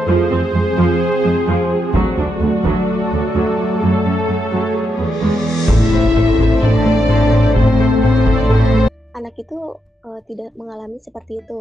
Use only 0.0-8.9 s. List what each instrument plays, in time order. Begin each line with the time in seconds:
Already playing: analog synth pad C5
0.06 cello section F2, analog synth pad F3 C4 G#4, viola section F3 G#4
0.30 cello section F2, viola section C4
0.53 cello section F2, viola section G#3
0.76 cello section F2, viola section F3
1.24 cello section F2, viola section G#3
1.47 cello section F2, viola section F3
1.94 cello section D2, viola section F#3 F#4, analog synth pad F#3 A3 A4 D5, taiko
2.17 cello section D2, viola section D4
2.41 cello section D2, viola section A3
2.64 cello section D2, viola section F#3, taiko
3.12 cello section D2, viola section A3
3.35 cello section D2, viola section F#3
3.81 cello section F#2, viola section F#3 A4, analog synth pad C#5, cymbal swell
4.05 cello section F#2, viola section C#4
4.29 cello section F#2, viola section A3
4.51 cello section F#2, viola section F#3
4.74 analog synth pad E3 B3 G#4 D5, viola section G#4
4.98 cello section E2, viola section B3
5.22 cello section E2, viola section G#3
5.68 sub bass A1, double bass section A1, cello section A2, analog synth bass A2, analog synth pad A3 C4 A4 C5, french horn section E4, viola section A4 C5, violin section E5, taiko, impact
5.91 analog synth bass A3, viola section A4 C5
6.15 double bass section A1, cello section A2, analog synth bass A2, viola section A4 C5
6.39 analog synth bass A2, viola section A4 C5, taiko
6.61 double bass section A1, cello section A2, analog synth bass A2, french horn section D4, viola section A4 C5, violin section D5
6.85 analog synth bass A3, viola section A4 C5
7.09 double bass section A1, analog synth bass A2, cello section A2, viola section A4 C5
7.33 analog synth bass A2, viola section A4 C5
7.55 double bass section A1, analog synth bass A2, cello section A2, french horn section C4, viola section A4 C5, violin section C5, taiko
7.79 analog synth bass A3, viola section A4 C5
8.03 double bass section A1, cello section A2, analog synth bass A2, french horn section C4, viola section A4 C5, violin section C5
8.27 analog synth bass A2, viola section A4 C5, taiko
8.37 french horn section D4, violin section D5
8.50 double bass section A1, analog synth bass A2, cello section A2, french horn section C4, viola section A4 C5, violin section C5
8.74 analog synth bass A3, viola section A4 C5